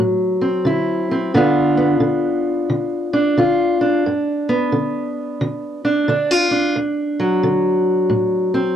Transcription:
0, 0, Header, 1, 2, 480
1, 0, Start_track
1, 0, Tempo, 677201
1, 945, Time_signature, 4, 2, 24, 8
1, 6208, End_track
2, 0, Start_track
2, 0, Title_t, "Steel-string acoustic guitar"
2, 0, Program_c, 0, 25
2, 0, Note_on_c, 0, 45, 59
2, 0, Note_on_c, 0, 54, 61
2, 294, Note_on_c, 0, 60, 54
2, 432, Note_off_c, 0, 45, 0
2, 460, Note_on_c, 0, 50, 60
2, 470, Note_on_c, 0, 64, 59
2, 772, Note_off_c, 0, 60, 0
2, 789, Note_on_c, 0, 60, 56
2, 908, Note_off_c, 0, 50, 0
2, 927, Note_off_c, 0, 64, 0
2, 933, Note_off_c, 0, 60, 0
2, 946, Note_off_c, 0, 54, 0
2, 951, Note_on_c, 0, 43, 66
2, 954, Note_on_c, 0, 50, 59
2, 960, Note_on_c, 0, 59, 58
2, 968, Note_on_c, 0, 62, 52
2, 972, Note_on_c, 0, 65, 64
2, 1255, Note_off_c, 0, 59, 0
2, 1258, Note_on_c, 0, 59, 57
2, 1394, Note_off_c, 0, 43, 0
2, 1411, Note_off_c, 0, 50, 0
2, 1419, Note_on_c, 0, 50, 62
2, 1868, Note_off_c, 0, 50, 0
2, 1911, Note_on_c, 0, 50, 61
2, 2218, Note_off_c, 0, 62, 0
2, 2221, Note_on_c, 0, 62, 59
2, 2355, Note_off_c, 0, 50, 0
2, 2389, Note_off_c, 0, 65, 0
2, 2392, Note_on_c, 0, 50, 64
2, 2398, Note_on_c, 0, 65, 61
2, 2698, Note_off_c, 0, 62, 0
2, 2701, Note_on_c, 0, 62, 55
2, 2836, Note_off_c, 0, 50, 0
2, 2850, Note_off_c, 0, 59, 0
2, 2852, Note_off_c, 0, 65, 0
2, 2879, Note_on_c, 0, 43, 69
2, 3182, Note_on_c, 0, 59, 63
2, 3319, Note_off_c, 0, 43, 0
2, 3348, Note_on_c, 0, 50, 60
2, 3793, Note_off_c, 0, 50, 0
2, 3834, Note_on_c, 0, 50, 67
2, 4141, Note_off_c, 0, 62, 0
2, 4144, Note_on_c, 0, 62, 56
2, 4276, Note_off_c, 0, 50, 0
2, 4310, Note_on_c, 0, 50, 68
2, 4316, Note_off_c, 0, 62, 0
2, 4316, Note_on_c, 0, 62, 58
2, 4472, Note_off_c, 0, 62, 0
2, 4472, Note_on_c, 0, 65, 48
2, 4615, Note_on_c, 0, 62, 56
2, 4755, Note_off_c, 0, 50, 0
2, 4771, Note_off_c, 0, 59, 0
2, 4790, Note_on_c, 0, 38, 71
2, 4793, Note_off_c, 0, 65, 0
2, 5101, Note_on_c, 0, 54, 63
2, 5234, Note_off_c, 0, 38, 0
2, 5269, Note_on_c, 0, 50, 66
2, 5713, Note_off_c, 0, 50, 0
2, 5738, Note_on_c, 0, 45, 64
2, 6051, Note_off_c, 0, 62, 0
2, 6054, Note_on_c, 0, 60, 60
2, 6187, Note_off_c, 0, 45, 0
2, 6208, Note_off_c, 0, 54, 0
2, 6208, Note_off_c, 0, 60, 0
2, 6208, End_track
0, 0, End_of_file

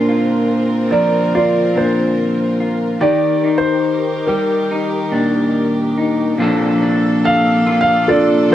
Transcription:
0, 0, Header, 1, 4, 480
1, 0, Start_track
1, 0, Key_signature, -2, "major"
1, 0, Tempo, 843882
1, 1713, Time_signature, 4, 2, 24, 8
1, 4858, End_track
2, 0, Start_track
2, 0, Title_t, "Grand piano"
2, 0, Program_c, 0, 0
2, 0, Note_on_c, 0, 62, 55
2, 0, Note_on_c, 0, 70, 74
2, 256, Note_off_c, 0, 70, 0
2, 517, Note_on_c, 0, 74, 70
2, 740, Note_off_c, 0, 62, 0
2, 759, Note_off_c, 0, 74, 0
2, 767, Note_on_c, 0, 65, 49
2, 767, Note_on_c, 0, 74, 68
2, 1008, Note_off_c, 0, 74, 0
2, 1009, Note_on_c, 0, 72, 62
2, 1458, Note_off_c, 0, 72, 0
2, 1696, Note_off_c, 0, 65, 0
2, 1712, Note_on_c, 0, 74, 77
2, 1715, Note_on_c, 0, 67, 53
2, 2010, Note_off_c, 0, 74, 0
2, 2035, Note_on_c, 0, 72, 85
2, 2410, Note_off_c, 0, 72, 0
2, 2421, Note_off_c, 0, 67, 0
2, 2425, Note_on_c, 0, 70, 57
2, 2430, Note_on_c, 0, 67, 42
2, 3368, Note_off_c, 0, 70, 0
2, 3370, Note_off_c, 0, 67, 0
2, 4126, Note_on_c, 0, 77, 83
2, 4433, Note_off_c, 0, 77, 0
2, 4441, Note_on_c, 0, 77, 81
2, 4593, Note_on_c, 0, 65, 58
2, 4594, Note_on_c, 0, 69, 60
2, 4601, Note_on_c, 0, 74, 82
2, 4602, Note_off_c, 0, 77, 0
2, 4821, Note_off_c, 0, 74, 0
2, 4834, Note_off_c, 0, 65, 0
2, 4835, Note_off_c, 0, 69, 0
2, 4858, End_track
3, 0, Start_track
3, 0, Title_t, "Clean electric guitar"
3, 0, Program_c, 1, 27
3, 0, Note_on_c, 1, 46, 58
3, 0, Note_on_c, 1, 62, 45
3, 50, Note_on_c, 1, 65, 44
3, 522, Note_on_c, 1, 53, 48
3, 527, Note_on_c, 1, 70, 47
3, 585, Note_off_c, 1, 62, 0
3, 761, Note_off_c, 1, 65, 0
3, 767, Note_on_c, 1, 65, 41
3, 989, Note_off_c, 1, 46, 0
3, 995, Note_on_c, 1, 46, 43
3, 1001, Note_on_c, 1, 62, 40
3, 1473, Note_off_c, 1, 65, 0
3, 1480, Note_on_c, 1, 65, 42
3, 1685, Note_off_c, 1, 46, 0
3, 1687, Note_off_c, 1, 65, 0
3, 1710, Note_on_c, 1, 51, 61
3, 1713, Note_off_c, 1, 70, 0
3, 1716, Note_off_c, 1, 53, 0
3, 1716, Note_on_c, 1, 67, 52
3, 1727, Note_off_c, 1, 62, 0
3, 1955, Note_on_c, 1, 63, 45
3, 2428, Note_off_c, 1, 67, 0
3, 2433, Note_on_c, 1, 55, 44
3, 2435, Note_on_c, 1, 67, 46
3, 2673, Note_off_c, 1, 63, 0
3, 2680, Note_on_c, 1, 63, 40
3, 2910, Note_on_c, 1, 46, 42
3, 2913, Note_on_c, 1, 62, 43
3, 3392, Note_off_c, 1, 63, 0
3, 3399, Note_on_c, 1, 63, 42
3, 3604, Note_off_c, 1, 51, 0
3, 3605, Note_off_c, 1, 46, 0
3, 3606, Note_off_c, 1, 55, 0
3, 3606, Note_off_c, 1, 62, 0
3, 3609, Note_off_c, 1, 63, 0
3, 3630, Note_on_c, 1, 46, 71
3, 3634, Note_on_c, 1, 53, 57
3, 3636, Note_off_c, 1, 67, 0
3, 3640, Note_on_c, 1, 62, 56
3, 3643, Note_on_c, 1, 65, 56
3, 3650, Note_on_c, 1, 69, 67
3, 3876, Note_off_c, 1, 62, 0
3, 3878, Note_on_c, 1, 62, 53
3, 4117, Note_off_c, 1, 69, 0
3, 4119, Note_on_c, 1, 69, 55
3, 4358, Note_off_c, 1, 65, 0
3, 4360, Note_on_c, 1, 65, 56
3, 4598, Note_off_c, 1, 62, 0
3, 4601, Note_on_c, 1, 62, 50
3, 4831, Note_off_c, 1, 53, 0
3, 4833, Note_on_c, 1, 53, 55
3, 4858, Note_off_c, 1, 46, 0
3, 4858, Note_off_c, 1, 53, 0
3, 4858, Note_off_c, 1, 62, 0
3, 4858, Note_off_c, 1, 65, 0
3, 4858, Note_off_c, 1, 69, 0
3, 4858, End_track
4, 0, Start_track
4, 0, Title_t, "String section"
4, 0, Program_c, 2, 48
4, 0, Note_on_c, 2, 50, 55
4, 0, Note_on_c, 2, 60, 56
4, 0, Note_on_c, 2, 65, 51
4, 0, Note_on_c, 2, 70, 69
4, 1689, Note_off_c, 2, 50, 0
4, 1691, Note_off_c, 2, 65, 0
4, 1696, Note_off_c, 2, 60, 0
4, 1697, Note_off_c, 2, 70, 0
4, 1709, Note_on_c, 2, 67, 50
4, 1709, Note_on_c, 2, 70, 63
4, 1711, Note_on_c, 2, 51, 57
4, 3613, Note_off_c, 2, 67, 0
4, 3614, Note_off_c, 2, 51, 0
4, 3614, Note_off_c, 2, 70, 0
4, 3632, Note_on_c, 2, 69, 79
4, 3633, Note_on_c, 2, 58, 64
4, 3636, Note_on_c, 2, 62, 65
4, 3639, Note_on_c, 2, 48, 76
4, 4858, Note_off_c, 2, 48, 0
4, 4858, Note_off_c, 2, 58, 0
4, 4858, Note_off_c, 2, 62, 0
4, 4858, Note_off_c, 2, 69, 0
4, 4858, End_track
0, 0, End_of_file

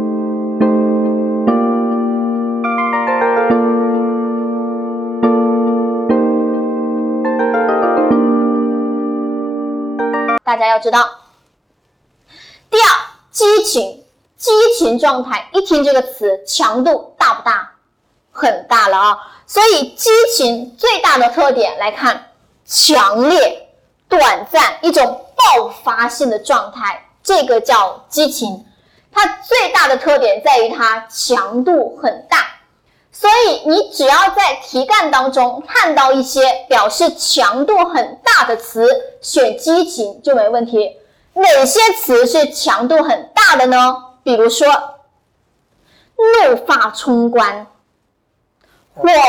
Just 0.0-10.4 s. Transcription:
0, 0, Header, 1, 2, 480
1, 0, Start_track
1, 0, Key_signature, -2, "minor"
1, 0, Tempo, 576923
1, 1229, Time_signature, 4, 2, 24, 8
1, 8634, End_track
2, 0, Start_track
2, 0, Title_t, "Synth keys"
2, 0, Program_c, 0, 88
2, 0, Control_c, 0, 64, 127
2, 0, Note_on_c, 0, 57, 91
2, 0, Note_on_c, 0, 63, 85
2, 0, Note_on_c, 0, 67, 86
2, 0, Note_on_c, 0, 72, 104
2, 503, Note_off_c, 0, 57, 0
2, 503, Note_on_c, 0, 57, 84
2, 507, Note_off_c, 0, 63, 0
2, 507, Note_on_c, 0, 63, 74
2, 512, Note_off_c, 0, 67, 0
2, 512, Note_on_c, 0, 67, 78
2, 515, Note_off_c, 0, 72, 0
2, 515, Note_on_c, 0, 72, 96
2, 944, Note_off_c, 0, 57, 0
2, 946, Note_off_c, 0, 63, 0
2, 948, Note_off_c, 0, 67, 0
2, 950, Note_off_c, 0, 72, 0
2, 1224, Note_on_c, 0, 58, 81
2, 1225, Note_on_c, 0, 65, 77
2, 1230, Note_on_c, 0, 67, 76
2, 1232, Note_on_c, 0, 74, 99
2, 1239, Control_c, 0, 64, 0
2, 1389, Control_c, 0, 64, 127
2, 1811, Note_off_c, 0, 58, 0
2, 1811, Note_off_c, 0, 65, 0
2, 1813, Note_off_c, 0, 67, 0
2, 1815, Note_off_c, 0, 74, 0
2, 2196, Note_on_c, 0, 86, 65
2, 2201, Note_on_c, 0, 77, 51
2, 2307, Note_off_c, 0, 86, 0
2, 2309, Note_off_c, 0, 77, 0
2, 2313, Note_on_c, 0, 84, 68
2, 2425, Note_off_c, 0, 84, 0
2, 2436, Note_on_c, 0, 82, 70
2, 2441, Note_on_c, 0, 74, 59
2, 2547, Note_off_c, 0, 82, 0
2, 2549, Note_off_c, 0, 74, 0
2, 2554, Note_on_c, 0, 81, 72
2, 2561, Note_on_c, 0, 72, 60
2, 2666, Note_off_c, 0, 81, 0
2, 2669, Note_off_c, 0, 72, 0
2, 2672, Note_on_c, 0, 79, 73
2, 2675, Note_on_c, 0, 70, 59
2, 2785, Note_off_c, 0, 79, 0
2, 2786, Note_off_c, 0, 70, 0
2, 2799, Note_on_c, 0, 77, 63
2, 2805, Note_on_c, 0, 69, 54
2, 2908, Note_off_c, 0, 69, 0
2, 2911, Note_on_c, 0, 58, 91
2, 2914, Note_on_c, 0, 65, 90
2, 2918, Note_on_c, 0, 69, 84
2, 2921, Control_c, 0, 64, 0
2, 2921, Note_on_c, 0, 74, 103
2, 3022, Note_off_c, 0, 77, 0
2, 3079, Control_c, 0, 64, 127
2, 3678, Note_off_c, 0, 58, 0
2, 3680, Note_off_c, 0, 65, 0
2, 3682, Note_off_c, 0, 69, 0
2, 3683, Note_off_c, 0, 74, 0
2, 4349, Note_on_c, 0, 58, 84
2, 4350, Note_on_c, 0, 65, 77
2, 4353, Note_on_c, 0, 69, 79
2, 4359, Note_on_c, 0, 74, 95
2, 4787, Note_off_c, 0, 58, 0
2, 4788, Note_off_c, 0, 65, 0
2, 4789, Note_off_c, 0, 69, 0
2, 4792, Note_off_c, 0, 74, 0
2, 5069, Note_on_c, 0, 58, 83
2, 5072, Note_on_c, 0, 63, 77
2, 5076, Note_on_c, 0, 67, 81
2, 5081, Control_c, 0, 64, 0
2, 5081, Note_on_c, 0, 72, 94
2, 5200, Control_c, 0, 64, 127
2, 5653, Note_off_c, 0, 58, 0
2, 5655, Note_off_c, 0, 63, 0
2, 5657, Note_off_c, 0, 67, 0
2, 5659, Note_off_c, 0, 72, 0
2, 6029, Note_on_c, 0, 81, 60
2, 6034, Note_on_c, 0, 72, 56
2, 6143, Note_off_c, 0, 81, 0
2, 6146, Note_off_c, 0, 72, 0
2, 6150, Note_on_c, 0, 79, 71
2, 6155, Note_on_c, 0, 70, 57
2, 6263, Note_off_c, 0, 79, 0
2, 6266, Note_off_c, 0, 70, 0
2, 6271, Note_on_c, 0, 77, 71
2, 6277, Note_on_c, 0, 69, 63
2, 6384, Note_off_c, 0, 77, 0
2, 6387, Note_off_c, 0, 69, 0
2, 6394, Note_on_c, 0, 75, 76
2, 6396, Note_on_c, 0, 67, 62
2, 6506, Note_off_c, 0, 75, 0
2, 6507, Note_off_c, 0, 67, 0
2, 6509, Note_on_c, 0, 74, 70
2, 6518, Note_on_c, 0, 65, 60
2, 6623, Note_off_c, 0, 74, 0
2, 6628, Note_off_c, 0, 65, 0
2, 6630, Note_on_c, 0, 72, 64
2, 6637, Note_on_c, 0, 63, 57
2, 6743, Note_on_c, 0, 58, 95
2, 6746, Note_on_c, 0, 62, 90
2, 6751, Note_on_c, 0, 67, 84
2, 6755, Note_on_c, 0, 74, 104
2, 6761, Control_c, 0, 64, 0
2, 6858, Note_off_c, 0, 72, 0
2, 6861, Note_off_c, 0, 63, 0
2, 6906, Control_c, 0, 64, 127
2, 7514, Note_off_c, 0, 58, 0
2, 7516, Note_off_c, 0, 62, 0
2, 7518, Note_off_c, 0, 67, 0
2, 7520, Note_off_c, 0, 74, 0
2, 8310, Note_on_c, 0, 79, 61
2, 8316, Note_on_c, 0, 70, 53
2, 8424, Note_off_c, 0, 79, 0
2, 8427, Note_off_c, 0, 70, 0
2, 8431, Note_on_c, 0, 82, 67
2, 8436, Note_on_c, 0, 74, 63
2, 8544, Note_off_c, 0, 82, 0
2, 8547, Note_off_c, 0, 74, 0
2, 8555, Note_on_c, 0, 86, 75
2, 8559, Note_on_c, 0, 77, 65
2, 8634, Note_off_c, 0, 77, 0
2, 8634, Note_off_c, 0, 86, 0
2, 8634, End_track
0, 0, End_of_file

